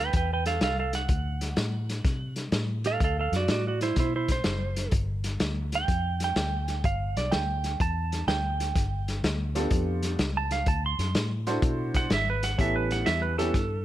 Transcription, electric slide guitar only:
0.00 B4 G5
0.16 B4 G5
0.33 B4 G5
0.47 A4 F5
0.63 A4 F5
0.79 A4 F5
0.95 F#5
2.86 A4 F5
3.04 A4 F5
3.19 A4 F5
3.36 F#4 D5
3.51 F#4 D5
3.67 F#4 D5
3.82 E4 C5
3.99 E4 C5
4.16 E4 C5
4.32 C5
5.75 G5
6.24 G5
6.85 F5
7.17 D5
7.32 G5
7.81 A5
8.28 G5
10.37 A5
10.52 F5
10.68 A5
10.86 C6
11.96 F#5
12.14 E5
12.30 B4
12.44 F#5
12.61 E5
12.76 B4
12.92 F#5
13.06 E5
13.22 B4
13.38 A4

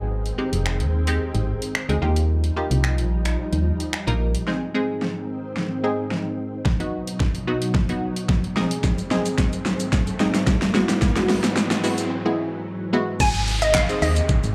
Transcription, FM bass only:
Already playing: G#1
0.53 F1
0.80 D#2
1.35 G#1
1.89 D2
2.02 D#2
2.71 C2
2.98 A#1
3.53 D#2
4.07 A#1
13.20 G#1
14.02 D#2
14.44 G#1

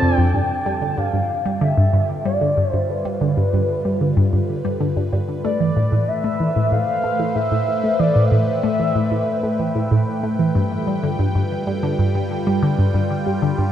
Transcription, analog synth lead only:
Already playing: A5
0.15 G5
0.34 G5
0.98 F5
1.62 E5
2.26 D5
2.71 C5
2.89 B4
5.44 D5
6.08 E5
6.71 F5
7.35 E5
7.99 D5
8.25 F5
8.31 E5

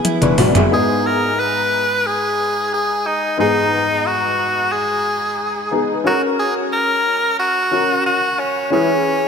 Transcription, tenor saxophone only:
0.74 G#4
1.07 A#4
1.40 B4
2.07 G#4
2.74 G#4
3.07 D#4
3.40 D#4
4.07 F#4
4.72 G#4
6.07 F#4
6.40 G#4
6.73 A#4
7.39 F#4
8.06 F#4
8.39 C#4
8.73 C#4

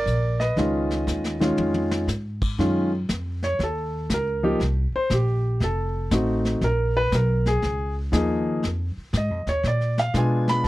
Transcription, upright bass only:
0.06 A#1
0.56 C#2
1.07 D#2
1.57 F2
2.08 G#2
2.58 F#2
3.09 F2
3.59 D#2
4.10 C#2
4.60 C2
4.92 muted upright bass stroke
5.10 A#1
5.60 F1
6.11 A1
6.61 A#1
7.12 B1
7.62 C#2
8.13 D#2
8.63 F2
8.97 muted upright bass stroke
9.13 G#2
9.30 F2
9.47 D#2
9.63 A#2
10.14 B2
10.64 D#2

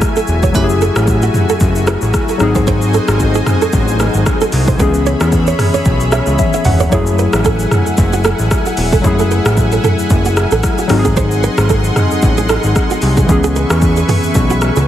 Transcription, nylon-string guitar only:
0.17 A4
0.43 C#5
0.55 B4
0.82 A4
1.23 F#4
1.50 A4
1.88 B4
2.29 A4
2.56 C5
2.68 C5
2.94 A4
3.35 G#4
3.62 A4
4.00 B4
4.42 A4
4.68 C5
4.80 B4
5.07 C#5
5.48 C#5
5.74 C#5
6.13 E5
6.54 E5
6.80 C#5
6.92 C#5
7.19 B4
7.46 A4
8.13 F#4
8.25 A4
8.66 F#4
8.93 A4
9.19 A4
9.31 B4
9.73 A4
9.84 A4
10.26 F#4
10.52 A4
10.79 F#4
11.05 G#4
11.17 C5
11.44 B4
11.70 A4
12.38 G#4
12.50 A4
12.91 F#4
13.18 G#4
13.44 G#4
13.56 B4
13.97 G#4
14.09 G#4
14.50 F#4
14.77 G#4

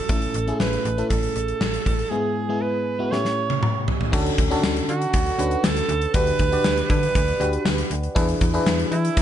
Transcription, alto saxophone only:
Already playing: A4
0.60 B4
1.10 A4
2.10 G#4
2.62 B4
3.12 C#5
4.90 F#4
5.65 A4
6.14 B4
6.91 B4
8.92 E4

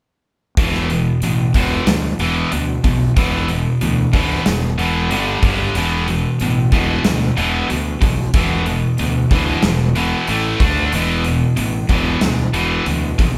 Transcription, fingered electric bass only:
0.57 E1
1.22 A1
1.55 E1
1.86 D2
2.19 E1
2.53 D2
2.84 B1
3.17 E1
3.82 D2
4.13 D2
4.47 E1
5.11 G1
5.42 G1
5.75 E1
6.41 A1
6.72 E1
7.05 D2
7.38 E1
7.71 D2
8.02 B1
8.34 E1
9.00 D2
9.31 D2
9.64 E1
10.28 A1
10.61 D2
10.93 E1
11.58 A1
11.89 E1
12.22 D2
12.54 E1
12.86 D2
13.19 B1

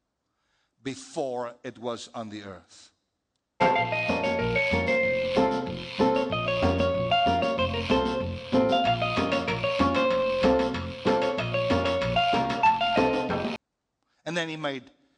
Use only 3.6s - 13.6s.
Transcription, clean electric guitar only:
Already playing: A5
3.75 F5
3.92 D#5
4.23 C#5
4.39 A#4
4.56 C#5
4.88 C5
6.16 C#5
6.32 D#5
6.48 C#5
6.80 C#5
7.11 F5
7.42 C#5
7.59 C5
7.74 A#4
7.91 C5
8.72 F5
8.87 F5
9.02 D#5
9.32 C#5
9.48 A#4
9.64 C#5
9.96 C5
11.22 C#5
11.39 D#5
11.54 C#5
11.85 C#5
12.16 F5
12.63 A5
12.81 F5
12.96 D#5

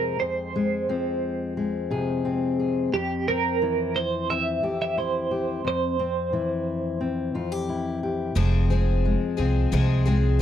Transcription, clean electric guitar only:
Already playing: A#4
0.20 C5
2.94 G4
3.28 A#4
3.96 C5
4.30 E5
4.82 E5
4.98 C5
5.68 C5

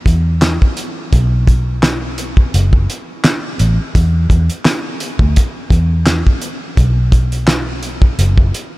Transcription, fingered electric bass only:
0.06 E2
1.13 B1
2.54 F#1
3.60 A1
3.95 E2
4.30 E2
5.19 D2
5.71 E2
6.78 B1
8.19 F#1

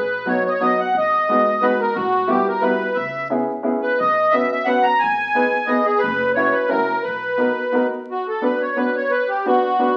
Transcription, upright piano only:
0.25 F#3 B3 D#4 F#4
0.60 F#3 B3 D#4 F#4
1.29 G#3 B3 D#4 F#4
1.61 G#3 B3 D#4 F#4
2.27 G3 B3 E4 F#4
2.61 G3 B3 E4 F#4
3.30 B3 C#4 E4 G#4
3.63 B3 C#4 E4 G#4
4.33 B3 C#4 F#4 B4
4.66 B3 C#4 F#4 B4
5.35 B3 D#4 G#4 B4
5.67 B3 D#4 G#4 B4
6.36 C#4 E4 F#4 B4
6.69 C#4 E4 F#4 A#4
7.38 B3 D#4 F#4 A#4
7.72 B3 D#4 F#4 A#4
8.41 B3 D4 F#4 B4
8.76 B3 D4 F#4 B4
9.46 B3 D4 F#4 B4
9.79 B3 D4 F#4 B4

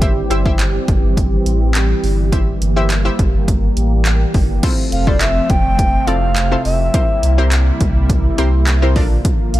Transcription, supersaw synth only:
Already playing: G3 G4
0.02 E3 C4
2.32 A#3
4.63 C3 F3 A3 C4
6.94 G3 A#3 E4
8.96 D3 F3 F4

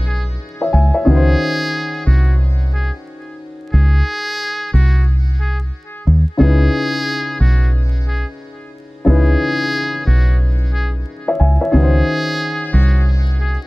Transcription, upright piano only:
Already playing: C#3 C#4 D#4 E4 B4
0.61 C#5 E5
0.73 E5 G#5
0.94 C#5 E5
1.05 D#3 C#4 D#4 F#4
1.09 B4
1.16 C5
6.37 C#3 C#4 D#4 E4
6.42 B4
9.05 C#3 C#4 D#4 E4
9.09 B4
11.28 C#5 E5
11.40 E5 G#5
11.61 C#5 E5
11.72 D#3 C#4 D#4 F#4
11.76 B4
11.83 C5

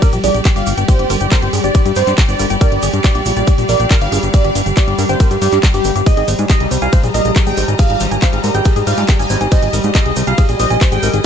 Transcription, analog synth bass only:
0.13 A#1
0.24 A#1
0.34 A#1
0.56 G1
0.67 G1
0.78 G1
0.99 G1
1.10 G1
1.21 G1
1.42 G1
1.53 G2
1.64 G1
1.86 G2
1.96 G2
2.07 G2
2.29 G1
2.40 G1
2.50 G1
2.72 G1
2.83 G1
2.93 G2
3.15 A#1
3.26 A#1
3.37 A#1
3.58 A#1
3.69 A#1
3.80 A#1
4.01 G1
4.12 G1
4.23 G1
4.45 G1
4.55 G1
4.66 G1
4.88 G1
4.99 G2
5.09 G1
5.31 G2
5.42 G2
5.52 G2
5.74 G1
5.85 G1
5.96 G1
6.17 G#1
6.28 G#1
6.39 G#2
6.60 C2
6.71 C2
6.82 C2
7.04 A#1
7.14 A#1
7.25 A#1
7.47 G#1
7.57 G#1
7.68 G#1
7.90 G#1
8.01 G#1
8.11 G#1
8.33 G#1
8.44 G#2
8.55 G#1
8.76 G#2
8.87 G#2
8.98 G#2
9.19 G#1
9.30 G#1
9.41 G#1
9.63 G#1
9.73 G#1
9.84 G#2
10.06 C2
10.16 C2
10.27 C2
10.49 A#1
10.60 A#1
10.70 A#1
10.92 G#1
11.03 G#1
11.14 G#1

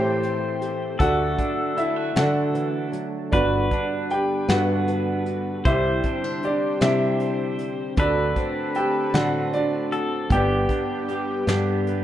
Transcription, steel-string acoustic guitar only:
Already playing: A2 E3 C4 G4
0.23 C5
0.61 G4
1.00 D3
1.39 D4
1.77 F#4
2.15 D3
2.54 E3
2.92 F#3
3.31 G2
3.72 D4
4.49 D3
4.89 B4
5.28 F#4
5.66 C3
6.05 C4
6.24 D4
6.44 G4
6.81 G3
7.20 C5
7.58 G4
7.96 D3
8.36 C4
9.13 A2
9.91 F#4
10.30 G2
10.69 D4
11.10 G4
11.48 D3
11.88 B4

